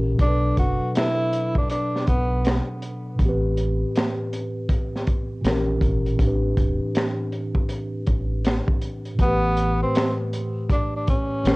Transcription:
Already playing: A#1 A#2 E3 C#4 G4 A#4
0.14 B2 F#3
0.19 B1 D4, kick, closed hi-hat
0.24 A4 B4
0.57 F#1 F#4, kick, closed hi-hat
0.95 E4, finger snap, snare, closed hi-hat
1.33 closed hi-hat
1.55 D4, kick
1.70 D4, closed hi-hat
1.96 snare
2.07 B1 B3, kick, closed hi-hat
2.45 finger snap, snare, closed hi-hat
2.82 closed hi-hat
3.15 A2 E3
3.19 A1 B3, kick, closed hi-hat
3.25 C4 G4 B4
3.57 closed hi-hat
3.95 finger snap, snare, closed hi-hat
4.33 closed hi-hat
4.69 kick, closed hi-hat
4.96 snare
5.07 kick, closed hi-hat
5.41 A#1 A#2 E3 C4, closed hi-hat
5.46 G4 A#4, finger snap, snare
5.51 C#4
5.81 G#1, kick, closed hi-hat
6.06 closed hi-hat
6.13 A2 E3
6.19 A1 C4 D4, kick, closed hi-hat
6.24 G4 B4
6.57 E1, kick, closed hi-hat
6.95 finger snap, snare, closed hi-hat
7.32 closed hi-hat
7.55 kick
7.69 closed hi-hat
8.07 A1, kick, closed hi-hat
8.45 finger snap, snare, closed hi-hat
8.68 kick
8.81 closed hi-hat
9.05 closed hi-hat
9.15 A2 E3
9.19 A1 A3 B3, kick, closed hi-hat
9.25 G4 B4
9.57 closed hi-hat
9.83 C4
9.95 finger snap, snare, closed hi-hat
10.33 closed hi-hat
10.69 D4, kick, closed hi-hat
10.96 D4
11.07 C#4, kick, closed hi-hat
11.43 A#1 A#2 E3 C#4, snare, closed hi-hat
11.48 G4 A#4, finger snap

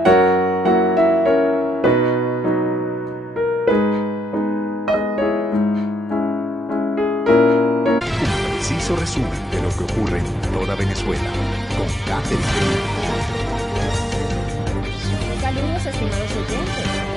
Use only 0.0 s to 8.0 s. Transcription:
0.05 F#2 F#4 A#4 C#5 F#5
0.65 F#3 A#3 E4 F#4 F#5
0.97 E4 E5
1.25 C#4 A#4 C#5
1.84 B2 B3 D#4 F#4 B4
2.44 F#3 B3 D#4
3.36 A#4
3.67 G#2 D#4 G#4 B4
4.33 G#3 B3 D#4
4.88 D#5
4.94 G#3 B3 D#5
5.18 E4 G#4 C#5
5.52 G#2
6.10 G#3 C#4 E4
6.69 G#3 C#4 E4
6.97 G#4
7.26 A#2 C#4 E4 A#4
7.86 A#3 C#4 E4 A#4 C#5

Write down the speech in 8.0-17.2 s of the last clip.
un preciso resumen de lo que ocurre en toda Venezuela, con Catherine. Saludos, estimados oyentes.